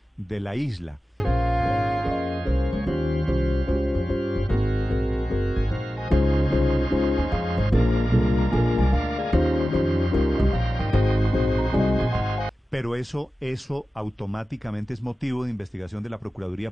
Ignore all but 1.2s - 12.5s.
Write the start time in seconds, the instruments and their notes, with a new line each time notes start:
1.24 upright bass A#1, tine electric piano A#2 C4 G#4 A#4 C5, tonewheel organ A#3 C#4 G#4 C5, tenor saxophone F4
1.29 tine electric piano C#4
1.63 upright bass G#1, tine electric piano C#4 G#4 A#4 C5
1.70 tine electric piano C#5
2.04 upright bass F2, tine electric piano C#4 G#4 A#4 D5
2.11 tine electric piano D#5
2.32 tonewheel organ G#5
2.45 upright bass C2, tine electric piano C#4 G#4 A#4 C5, tonewheel organ F5
2.73 upright bass C#2, tonewheel organ C#5
2.87 upright bass D#2, tine electric piano D#3 C#4 F4 G4 C5, tonewheel organ F#3 C#4 F4 C5
2.92 tonewheel organ G3
3.27 upright bass C2, tine electric piano C#4 F4 G4 C5
3.67 upright bass C#2, tine electric piano C#4 F4 F#4 C5
3.73 tine electric piano G4
3.95 upright bass F2
4.09 upright bass G2, tine electric piano C#4 F4 G4 C5
4.36 upright bass G1
4.49 upright bass G#1, tine electric piano G#2 A#3 F#4 G#4 A#4, tonewheel organ G#3 C4 F#4 A#4
4.54 tine electric piano C4
4.89 upright bass A#1, tine electric piano C4 F#4 G#4 A#4
5.30 upright bass F#1, tine electric piano C4 F#4 G#4 A#4
5.56 upright bass G#1, tonewheel organ G#5
5.71 upright bass A#1, tine electric piano D#4 C5, tonewheel organ F5
5.97 tine electric piano C5 G#5, tonewheel organ D#5
6.11 upright bass C#2, tine electric piano C#3 C#4 D#4 F4 G#4 C5, tonewheel organ G#3 C#4 D#4 F4 C5
6.51 upright bass C2, tine electric piano C#4 D#4 F4 G#4 C5
6.91 upright bass C#2, tine electric piano C#4 D#4 F4 G#4 C5
7.18 upright bass D#2, tine electric piano C5 G#5
7.32 upright bass F2, tine electric piano G#4 F5
7.57 upright bass G#1, tine electric piano D#4 C5
7.72 upright bass A#1, tine electric piano A#2 A#3 C#4 F4 G#4 A#4, tonewheel organ G#3 A#3 D4 F4 A4
7.77 tine electric piano D4, tonewheel organ A#4
8.12 upright bass C2, tine electric piano A#3 D4 F4 G#4 A4
8.18 tine electric piano A#4
8.38 tine electric piano A#5
8.51 upright bass A#1, tine electric piano A#3 D4 F4 G#4 A4 G#5
8.58 tine electric piano A#4
8.78 upright bass C2, tonewheel organ D5, tine electric piano G#5
8.92 upright bass D2, tine electric piano D4 A#4 F5, tonewheel organ A#4 D5 F5
9.18 tine electric piano G#4 D5 F5, tonewheel organ A#4 G#5
9.32 upright bass D#2, tine electric piano D#3 C#4 D#4 F4 G4 C5, tonewheel organ F#3 C#4 D#4 F4 C5
9.38 tonewheel organ G3
9.72 upright bass F2, tine electric piano C#4 D#4 F4 G4 C5
10.11 upright bass C#2, tine electric piano C#4 D#4 F4 G4 A#4
10.38 upright bass C2, tine electric piano G4 D#5
10.53 upright bass A#1, tine electric piano F5, tonewheel organ G5 A#5
10.79 upright bass G#1, tine electric piano A#4 G5, tonewheel organ D#5 G5
10.93 upright bass G#1, tine electric piano G#2 C4 D#4 F#4 G#4 C5, tonewheel organ G#3 C4 D#4 F#4 A#4
10.98 tonewheel organ C5
11.33 upright bass A#1, tine electric piano C4 D#4 F#4 G#4 C5
11.58 tine electric piano A#5
11.73 upright bass C2, tine electric piano C4 D#4 F#4 G#4 D5 G#5
11.79 tine electric piano D#5
11.99 upright bass A#1, tonewheel organ G#5 C6
12.12 upright bass G#1, tine electric piano D#5 F#5 C6, tonewheel organ F5 G#5
12.38 tine electric piano C5 F5 G#5, tonewheel organ D#5 F#5